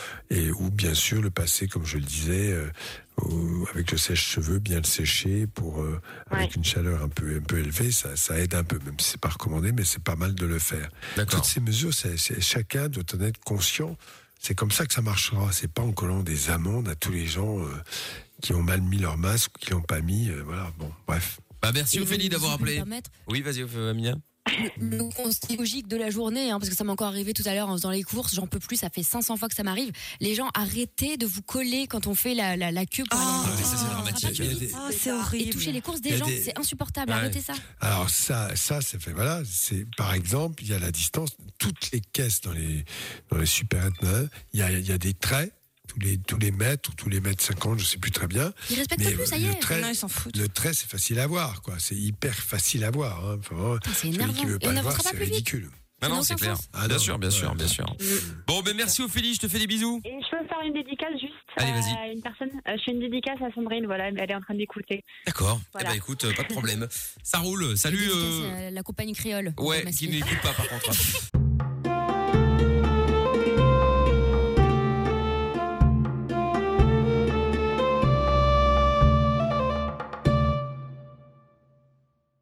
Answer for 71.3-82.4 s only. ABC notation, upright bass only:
X:1
M:9/8
L:1/8
Q:3/8=81
K:none
V:1 name="Upright bass" clef=bass
D,, z3 D,,4 z | C,,4 D,,4 z | D,, z3 D,,4 z | C,,4 D,,4 z |
D,, z8 |]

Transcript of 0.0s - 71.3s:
et ou bien sûr le passer, comme je le disais, euh, au- avec le sèche-cheveux, bien le sécher pour euh, avec une chaleur un peu un peu élevée, ça, ça aide un peu, même si c'est pas recommandé, mais c'est pas mal de le faire. D'accord. Toutes ces mesures, c'est, c'est- chacun doit en être conscient. C'est comme ça que ça marchera. C'est pas en collant des amendes à tous les gens euh, qui ont mal mis leur masque ou qui l'ont pas mis. euh, voilà. Bon, bref. Bah, merci Ophélie d'avoir appelé. Oui, vas-y, Oph- Amina. le constat logique de la journée, hein, parce que ça m'est encore arrivé tout à l'heure en faisant les courses, j'en peux plus, ça fait 500 fois que ça m'arrive. Les gens, arrêtez de vous coller quand on fait la, la, la queue pour aller Ah, mais ça, c'est dramatique. Ah, c'est horrible. Et toucher les courses des gens, des- c'est insupportable. Ouais. Arrêtez ça. Alors ça, ça, ça fait voilà. C'est par exemple, il y a la distance. Toutes les caisses dans les dans les hein, il y a il y a des traits tous les tous les mètres ou tous les mètres 50, je sais plus très bien. Ils respectent Mais plus, ça y le est. trait, Non, ils s'en foutent. le trait, c'est facile à voir, quoi. C'est hyper facile à voir. Hein. Enfin, vraiment, c'est énervant. qui veut Et pas on le voir, pas c'est plus vite. ridicule. Non, non, c'est clair. Ah bien non. sûr, bien sûr, Ouais. bien sûr. Bon, ben merci Ophélie, je te fais des bisous. Et je peux faire une dédicace juste Allez, vas-y. Euh, une personne, euh, je fais une dédicace à Sandrine, voilà, elle est en train d'écouter. D'accord. Voilà. Eh ben écoute, pas de problème. Ça roule. Salut. euh, la compagnie créole. Ouais, qui n'écoute pas par contre.